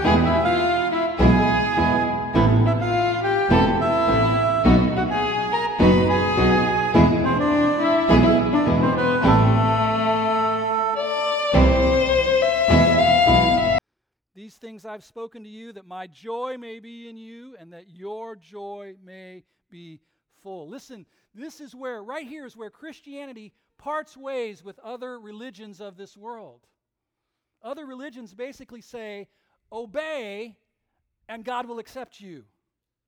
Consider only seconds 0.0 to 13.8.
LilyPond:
<<
  \new Staff \with { instrumentName = "Bandoneon" } { \time 4/4 \key e \phrygian \tempo 4 = 104 \tuplet 3/2 { gis''8 e''8 f''8~ } f''8 e''8 gis''4. r8 | r8 e''16 f''8. g''8 a''8 e''4. | r8 fis''16 gis''8. bes''8 b''8 gis''4. | r8 c''16 d''8. e''8 gis''16 e''8 d''8 c''16 b'8 |
a'2. r4 | \key c \major r1 | }
  \new Staff \with { instrumentName = "Violin" } { \time 4/4 \key e \phrygian \tuplet 3/2 { gis'8 e'8 f'8~ } f'8 e'8 gis'4. r8 | r8 e'16 f'8. g'8 a'8 e'4. | r8 fis'16 gis'8. bes'8 b'8 gis'4. | r8 c'16 d'8. e'8 gis'16 e'8 d'8 c'16 b8 |
a2. d''4 | \key c \major c''4. e''4 f''4 e''8 | }
  \new Staff \with { instrumentName = "String section" } { \time 4/4 \key e \phrygian <b e' gis'>8 r4. <b e' gis'>8 r8 <b e' gis'>8 r8 | <b c' a'>8 r4. <b c' a'>8 r8 <b c' a'>8 r8 | <b dis' fis'>8 r4. <b dis' fis'>8 r8 <b dis' fis'>8 r8 | <b e' gis'>8 r4. <b e' gis'>8 r8 <b e' gis'>8 r8 |
<c' g' a'>8 r2. r8 | \key c \major <c' e' g'>8 r4. <b e' gis'>8 r8 <b e' gis'>8 r8 | }
  \new Staff \with { instrumentName = "Nylon-string guitar" } { \clef bass \time 4/4 \key e \phrygian <b, e gis b e'>8 r4. <b, e gis b e'>8 r8 <b, e gis b e'>8 r8 | <c e b c' e'>8 r4. <c e b c' e'>8 r8 <c e b c' e'>8 r8 | <b, fis b dis' fis'>8 r4. <b, fis b dis' fis'>8 r8 <b, fis b dis' fis'>8 r8 | <b, e gis b e'>8 r4. <b, e gis b e'>8 r8 <b, e gis b e'>8 r8 |
<e g c' e'>8 r2. r8 | \key c \major <c e g c' e'>8 r4. <b, e gis b e'>8 r8 <b, e gis b e'>8 r8 | }
  \new Staff \with { instrumentName = "Double bass" } { \clef bass \time 4/4 \key e \phrygian e,8 r4. b,,8 r8 e,8 r8 | a,,8 r4. e,,8 r8 a,,8 r8 | b,,8 r4. fis,,8 r8 b,,8 r8 | e,8 r4. b,,8 r8 e,8 r8 |
a,,8 r2. r8 | \key c \major c,8 r4. e,8 r8 b,,8 g,,8 | }
>>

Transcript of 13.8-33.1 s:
These things I've spoken to you, that my joy may be in you, and that your joy may be full. Listen, this is where, right here is where Christianity parts ways with other religions of this world. Other religions basically say, obey, and God will accept you.